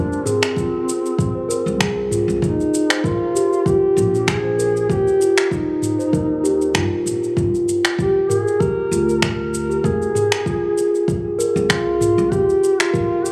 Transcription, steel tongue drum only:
0, 0, Header, 1, 2, 480
1, 0, Start_track
1, 0, Tempo, 618557
1, 1878, Time_signature, 4, 2, 24, 8
1, 10332, End_track
2, 0, Start_track
2, 0, Title_t, "Steel tongue drum"
2, 0, Program_c, 0, 114
2, 0, Note_on_c, 0, 70, 96
2, 186, Note_off_c, 0, 70, 0
2, 198, Note_on_c, 0, 68, 96
2, 322, Note_off_c, 0, 68, 0
2, 439, Note_on_c, 0, 65, 82
2, 563, Note_off_c, 0, 65, 0
2, 1049, Note_on_c, 0, 72, 74
2, 1147, Note_off_c, 0, 72, 0
2, 1155, Note_on_c, 0, 70, 105
2, 1385, Note_off_c, 0, 70, 0
2, 1397, Note_on_c, 0, 68, 100
2, 1522, Note_off_c, 0, 68, 0
2, 1636, Note_on_c, 0, 65, 73
2, 1761, Note_off_c, 0, 65, 0
2, 2247, Note_on_c, 0, 72, 76
2, 2346, Note_off_c, 0, 72, 0
2, 2358, Note_on_c, 0, 70, 104
2, 2587, Note_off_c, 0, 70, 0
2, 2595, Note_on_c, 0, 67, 103
2, 2721, Note_off_c, 0, 67, 0
2, 2837, Note_on_c, 0, 65, 89
2, 2962, Note_off_c, 0, 65, 0
2, 3448, Note_on_c, 0, 72, 68
2, 3547, Note_off_c, 0, 72, 0
2, 3555, Note_on_c, 0, 70, 94
2, 3786, Note_off_c, 0, 70, 0
2, 3797, Note_on_c, 0, 67, 96
2, 3922, Note_off_c, 0, 67, 0
2, 4036, Note_on_c, 0, 65, 71
2, 4161, Note_off_c, 0, 65, 0
2, 4648, Note_on_c, 0, 72, 78
2, 4746, Note_off_c, 0, 72, 0
2, 4756, Note_on_c, 0, 70, 109
2, 4986, Note_off_c, 0, 70, 0
2, 4996, Note_on_c, 0, 67, 102
2, 5121, Note_off_c, 0, 67, 0
2, 5238, Note_on_c, 0, 65, 82
2, 5362, Note_off_c, 0, 65, 0
2, 5717, Note_on_c, 0, 65, 77
2, 5842, Note_off_c, 0, 65, 0
2, 6328, Note_on_c, 0, 67, 70
2, 6427, Note_off_c, 0, 67, 0
2, 6435, Note_on_c, 0, 70, 97
2, 6665, Note_off_c, 0, 70, 0
2, 6674, Note_on_c, 0, 67, 110
2, 6800, Note_off_c, 0, 67, 0
2, 6915, Note_on_c, 0, 65, 78
2, 7041, Note_off_c, 0, 65, 0
2, 7523, Note_on_c, 0, 67, 79
2, 7624, Note_off_c, 0, 67, 0
2, 7634, Note_on_c, 0, 70, 102
2, 7865, Note_off_c, 0, 70, 0
2, 7876, Note_on_c, 0, 68, 97
2, 8001, Note_off_c, 0, 68, 0
2, 8116, Note_on_c, 0, 65, 86
2, 8241, Note_off_c, 0, 65, 0
2, 8727, Note_on_c, 0, 68, 72
2, 8826, Note_off_c, 0, 68, 0
2, 8836, Note_on_c, 0, 70, 102
2, 9066, Note_off_c, 0, 70, 0
2, 9077, Note_on_c, 0, 68, 102
2, 9202, Note_off_c, 0, 68, 0
2, 9318, Note_on_c, 0, 65, 74
2, 9442, Note_off_c, 0, 65, 0
2, 9929, Note_on_c, 0, 67, 74
2, 10027, Note_off_c, 0, 67, 0
2, 10036, Note_on_c, 0, 70, 103
2, 10266, Note_off_c, 0, 70, 0
2, 10276, Note_on_c, 0, 67, 105
2, 10332, Note_off_c, 0, 67, 0
2, 10332, End_track
0, 0, End_of_file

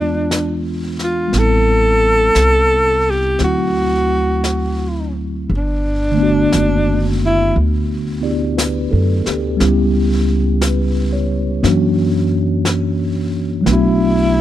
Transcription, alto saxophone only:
0, 0, Header, 1, 2, 480
1, 0, Start_track
1, 0, Key_signature, 1, "major"
1, 0, Tempo, 1022147
1, 622, Time_signature, 4, 2, 24, 8
1, 1104, Tempo, 1038062
1, 3984, Tempo, 1016949
1, 6733, End_track
2, 0, Start_track
2, 0, Title_t, "Alto saxophone"
2, 0, Program_c, 0, 65
2, 0, Note_on_c, 0, 62, 81
2, 289, Note_off_c, 0, 62, 0
2, 488, Note_on_c, 0, 65, 68
2, 651, Note_on_c, 0, 69, 90
2, 658, Note_off_c, 0, 65, 0
2, 1451, Note_on_c, 0, 67, 70
2, 1458, Note_off_c, 0, 69, 0
2, 1598, Note_off_c, 0, 67, 0
2, 1608, Note_on_c, 0, 66, 72
2, 2385, Note_off_c, 0, 66, 0
2, 2592, Note_on_c, 0, 62, 76
2, 3349, Note_off_c, 0, 62, 0
2, 3374, Note_on_c, 0, 64, 74
2, 3512, Note_off_c, 0, 64, 0
2, 6411, Note_on_c, 0, 64, 82
2, 6733, Note_off_c, 0, 64, 0
2, 6733, End_track
0, 0, End_of_file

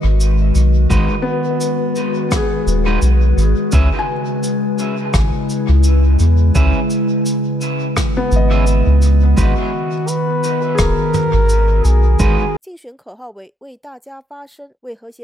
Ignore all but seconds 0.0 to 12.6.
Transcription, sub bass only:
0, 0, Header, 1, 2, 480
1, 0, Start_track
1, 0, Key_signature, 5, "minor"
1, 0, Tempo, 705882
1, 615, Time_signature, 4, 2, 24, 8
1, 8547, End_track
2, 0, Start_track
2, 0, Title_t, "Sub bass"
2, 0, Program_c, 0, 38
2, 27, Note_on_c, 0, 32, 91
2, 354, Note_off_c, 0, 32, 0
2, 376, Note_on_c, 0, 35, 86
2, 590, Note_off_c, 0, 35, 0
2, 616, Note_on_c, 0, 32, 95
2, 733, Note_off_c, 0, 32, 0
2, 1814, Note_on_c, 0, 27, 93
2, 2029, Note_off_c, 0, 27, 0
2, 2054, Note_on_c, 0, 35, 77
2, 2269, Note_off_c, 0, 35, 0
2, 2293, Note_on_c, 0, 32, 91
2, 2411, Note_off_c, 0, 32, 0
2, 2536, Note_on_c, 0, 37, 97
2, 2653, Note_off_c, 0, 37, 0
2, 3497, Note_on_c, 0, 32, 89
2, 3613, Note_off_c, 0, 32, 0
2, 3869, Note_on_c, 0, 37, 91
2, 4195, Note_off_c, 0, 37, 0
2, 4217, Note_on_c, 0, 40, 80
2, 4430, Note_off_c, 0, 40, 0
2, 4456, Note_on_c, 0, 37, 95
2, 4572, Note_off_c, 0, 37, 0
2, 5657, Note_on_c, 0, 32, 96
2, 6003, Note_off_c, 0, 32, 0
2, 6030, Note_on_c, 0, 37, 86
2, 6356, Note_off_c, 0, 37, 0
2, 6376, Note_on_c, 0, 32, 101
2, 6493, Note_off_c, 0, 32, 0
2, 7336, Note_on_c, 0, 27, 91
2, 7452, Note_off_c, 0, 27, 0
2, 7707, Note_on_c, 0, 32, 93
2, 8034, Note_off_c, 0, 32, 0
2, 8055, Note_on_c, 0, 35, 87
2, 8270, Note_off_c, 0, 35, 0
2, 8295, Note_on_c, 0, 32, 98
2, 8412, Note_off_c, 0, 32, 0
2, 8547, End_track
0, 0, End_of_file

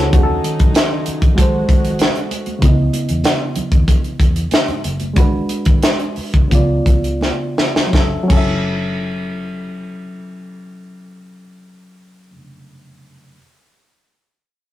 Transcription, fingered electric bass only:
0, 0, Header, 1, 3, 480
1, 0, Start_track
1, 0, Tempo, 624350
1, 101, Time_signature, 4, 2, 24, 8
1, 2981, Tempo, 643777
1, 3941, Tempo, 671141
1, 4901, Tempo, 710900
1, 5861, Tempo, 734394
1, 10301, End_track
2, 0, Start_track
2, 0, Title_t, "Fingered electric bass"
2, 0, Program_c, 0, 33
2, 103, Note_on_c, 0, 39, 92
2, 291, Note_off_c, 0, 39, 0
2, 462, Note_on_c, 0, 35, 88
2, 556, Note_off_c, 0, 35, 0
2, 940, Note_on_c, 0, 33, 81
2, 1034, Note_off_c, 0, 33, 0
2, 1062, Note_on_c, 0, 32, 94
2, 1249, Note_off_c, 0, 32, 0
2, 1300, Note_on_c, 0, 32, 92
2, 1582, Note_off_c, 0, 32, 0
2, 2019, Note_on_c, 0, 37, 94
2, 2207, Note_off_c, 0, 37, 0
2, 2383, Note_on_c, 0, 40, 77
2, 2475, Note_off_c, 0, 40, 0
2, 2860, Note_on_c, 0, 39, 82
2, 2956, Note_off_c, 0, 39, 0
2, 3221, Note_on_c, 0, 40, 88
2, 3408, Note_off_c, 0, 40, 0
2, 3583, Note_on_c, 0, 44, 82
2, 3676, Note_off_c, 0, 44, 0
2, 3705, Note_on_c, 0, 30, 80
2, 3944, Note_off_c, 0, 30, 0
2, 3944, Note_on_c, 0, 32, 100
2, 4130, Note_off_c, 0, 32, 0
2, 4301, Note_on_c, 0, 32, 84
2, 4393, Note_off_c, 0, 32, 0
2, 4782, Note_on_c, 0, 30, 85
2, 4878, Note_off_c, 0, 30, 0
2, 4908, Note_on_c, 0, 37, 92
2, 5091, Note_off_c, 0, 37, 0
2, 5141, Note_on_c, 0, 37, 84
2, 5422, Note_off_c, 0, 37, 0
2, 5865, Note_on_c, 0, 30, 80
2, 5997, Note_off_c, 0, 30, 0
2, 6105, Note_on_c, 0, 30, 92
2, 8737, Note_off_c, 0, 30, 0
2, 10301, End_track
3, 0, Start_track
3, 0, Title_t, "Muted fingered electric bass strokes"
3, 829, Note_on_c, 9, 29, 44
3, 906, Note_off_c, 9, 29, 0
3, 2746, Note_on_c, 9, 29, 45
3, 2823, Note_off_c, 9, 29, 0
3, 4663, Note_on_c, 9, 29, 40
3, 4735, Note_off_c, 9, 29, 0
3, 10301, End_track
0, 0, End_of_file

